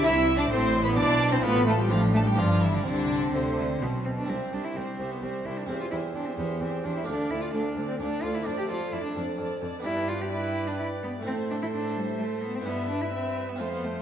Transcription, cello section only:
X:1
M:3/4
L:1/8
Q:1/4=129
K:C
V:1 name="Cello section" clef=bass
C,2 A,,2 B,,2 | A,,2 A,,2 G,,2 | C,2 D,2 B,,2 | C,, C,, C,, C,, C,, C,, |
E,, E,, E,, E,, E,, E,, | D,, D,, D,, D,, D,, D,, | F,, F,, F,, F,, F,, F,, | G,,6 |
A,,6 | G,,4 F,,2 |]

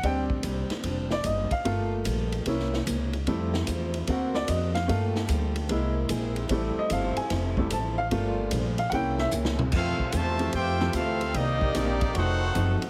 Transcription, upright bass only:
X:1
M:4/4
L:1/8
Q:"Swing" 1/4=149
K:F
V:1 name="Upright bass" clef=bass
D,,2 C,, z F,,,2 _G,,, z | G,,,2 B,,,2 C,,2 _D,,2 | F,,2 E,,2 D,,2 ^E,,2 | G,,2 D,,2 C,,2 B,,,2 |
A,,, z G,,, z F,,,2 A,,,2 | G,,,2 B,,,2 C,,2 _D,,2 | F,, z E,,2 F,,2 D,,2 | C,,2 B,,,2 F,,,2 _G,,, z |]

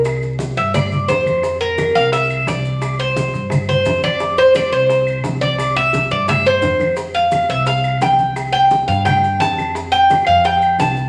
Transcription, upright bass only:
X:1
M:4/4
L:1/8
Q:1/4=173
K:F
V:1 name="Upright bass" clef=bass
C,,3 G,,3 F,,2- | F,,3 C,,3 C,,2- | C,,3 G,,3 F,,2- | F,,3 C,,3 C,,2- |
C,,3 G,,3 F,,2- | F,,3 C,,3 C,,2- | C,,3 G,,3 F,,2- | F,,3 F,,3 C,,2 |]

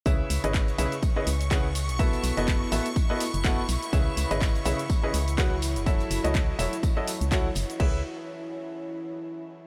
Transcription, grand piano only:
X:1
M:4/4
L:1/16
Q:"Swing 16ths" 1/4=124
K:C#m
V:1 name="Grand piano"
[C,EGBce]3 [C,EGBcd]3 [C,EGBce] z2 [C,EGBcd] z2 [C,EGBcf] z3 | [B,EFABe]3 [B,EFABd]3 [B,EFABe] z2 [B,EFABd] z2 [B,EFABf] z3 | [C,EGBce]3 [C,EGBcd]3 [C,EGBce] z2 [C,EGBcd] z2 [F,EGBcf] z3 | [F,EFAce]3 [F,EFAcd]3 [F,EFAce] z2 [F,EFAcd] z2 [F,EFAcf] z3 |
[EGBce]2 z12 z2 |]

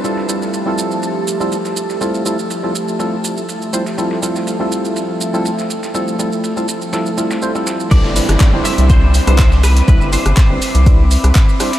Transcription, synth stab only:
X:1
M:4/4
L:1/16
Q:"Swing 16ths" 1/4=122
K:C
V:1 name="Synth stab"
[G,CEFA]2 [G,CEFA]3 [G,CEFA]6 [G,CEFA] z4 | [G,CEFA]2 [G,CEFA] z2 [G,CEFA] z2 [G,CEFA] z4 z [G,CEFc] z | [G,CEFA]2 [G,CEFA]3 [G,CEFA]6 [G,CEFA] z4 | [G,CEFA]2 [G,CEFA] z2 [G,CEFA] z2 [G,CEFA] z [G,CEFA]2 [G,CEFc] [G,CEFA]3 |
[G,CDEB]2 [G,CDEB]3 [G,CDEc]6 [G,CDEB] z4 | [G,CDEB]2 [G,CDEB] z2 [G,CDEB] z2 [G,CDEB] z4 z [G,CDEc] z |]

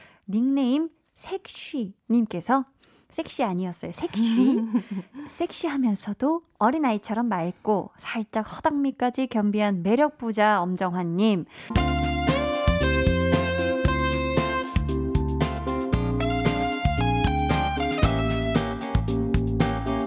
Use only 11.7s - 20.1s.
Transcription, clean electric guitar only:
X:1
M:4/4
L:1/8
Q:1/4=114
K:Dm
V:1 name="Clean electric guitar"
[A,CF] z [A,CF] [CF] z2 [A,CF] [CF] | z2 [A,CF] z3 [A,CF] [CF] | [F,_A,DF] z [F,A,DF] z3 [F,A,DF] z | [E,B,^CG] z [E,B,CG] [B,CG] z2 [E,B,CG] [B,CG] |]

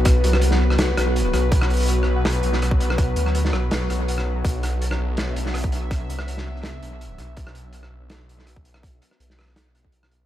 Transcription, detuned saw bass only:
X:1
M:4/4
L:1/8
Q:1/4=164
K:Bphr
V:1 name="Detuned saw bass" clef=bass
B,,, C,,4 B,,,2 B,,, | B,,,3 B,,,2 B,,,3- | B,,, D,,2 B,,,2 B,,,3 | B,,,3 B,,,2 B,,,3- |
B,,, C,,4 B,,,2 B,,, | B,,,3 B,,,2 B,,,3- | B,,, z B,,,6 |]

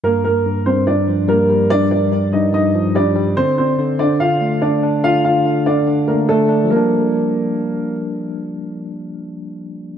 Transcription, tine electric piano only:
X:1
M:4/4
L:1/8
Q:1/4=144
K:Gm
V:1 name="Tine electric piano" clef=bass
G,,2 G,, G,, G,, F, G, G, | G,,2 G,, G,, G,, F, G, G, | D,2 D, D, D, A, D D | D,2 D, D, D, A, D D |
[F,G,B,D]8- | [F,G,B,D]8 |]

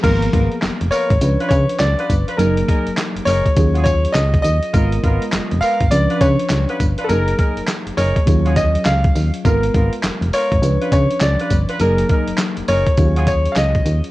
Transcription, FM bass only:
X:1
M:4/4
L:1/16
Q:"Swing 16ths" 1/4=102
K:G#dor
V:1 name="FM bass" clef=bass
G,,,2 G,,, z E,,, E,,, z G,,, C,, z C, z C,, z =G,,, z | F,,,2 z F,,, z F,,, F,,, z D,,4 C,,2 D,, z | G,,,2 G,,, z E,,, E,,, z G,,, C,, z C, z C,, z =G,,, z | F,,,2 z F,,, z F,,, F,,, z D,,4 C,,2 D,, z |
G,,,2 G,,, z E,,, E,,, z G,,, C,, z C, z C,, z =G,,, z | F,,,2 z F,,, z F,,, F,,, z D,,4 C,,2 D,, z |]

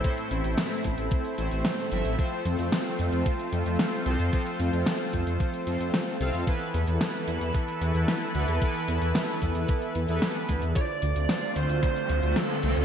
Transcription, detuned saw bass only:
X:1
M:4/4
L:1/16
Q:1/4=112
K:Ephr
V:1 name="Detuned saw bass" clef=bass
z2 A,,, A,,, z2 A,,, A,,, z2 A,,, A,,, z2 G,,, A,,, | z2 F,, F,, z2 F,, F,, z2 F,, F,, z2 C,, F,, | z2 F,, F,, z2 F,, F,, z2 F,, F,, z2 C,, F,, | z2 E,, E,, z2 E,, E,, z2 E,, E,, z2 D,, E,, |
z2 E,, E,, z2 E,, E,, z2 E,, E,, z2 D,, E,, | z2 D,, D,, z2 D,, D,, z2 D,, D,, z2 C,, D,, |]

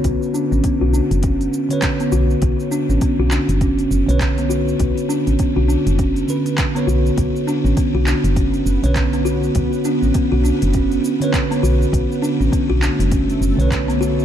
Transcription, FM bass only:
X:1
M:4/4
L:1/16
Q:"Swing 16ths" 1/4=101
K:Bm
V:1 name="FM bass" clef=bass
B,,, z2 A,,, z B,,, z F,,,3 z4 B,,, z | B,,, z2 A,,, z B,,, z F,,,3 F,,, B,,,4- B,,, | B,,, z2 A,,, z B,,, z F,,,3 z4 B,,, z | B,,, z2 A,,, z B,,, z F,,,3 F,,, B,,,4- B,,, |
B,,, z2 A,,, z B,,, z F,,,3 z4 B,,, z | B,,, z2 A,,, z B,,, z F,,,3 F,,, B,,,4- B,,, |]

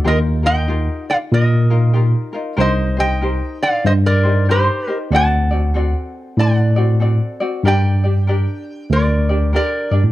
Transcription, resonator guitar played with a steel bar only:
X:1
M:4/4
L:1/16
Q:"Swing" 1/4=95
K:Gm
V:1 name="Resonator guitar played with a steel bar"
[Be]2 [eg]4 [df]2 [Be]6 z2 | [ce]2 [eg]4 [df]2 [ce] [Bd]3 [Gc]3 z | [^fa]8 [df]8 | [dg]8 [Bd]4 [Bd]3 z |]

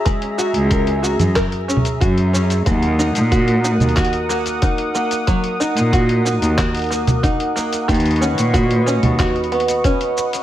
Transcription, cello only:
X:1
M:4/4
L:1/16
Q:1/4=92
K:D#phr
V:1 name="Cello" clef=bass
z3 C,,3 z F,, z4 F,,3 z | D,,2 z A,,3 z D,, z8 | z3 A,,3 z D,, z8 | D,,2 z A,,3 z D,, z8 |]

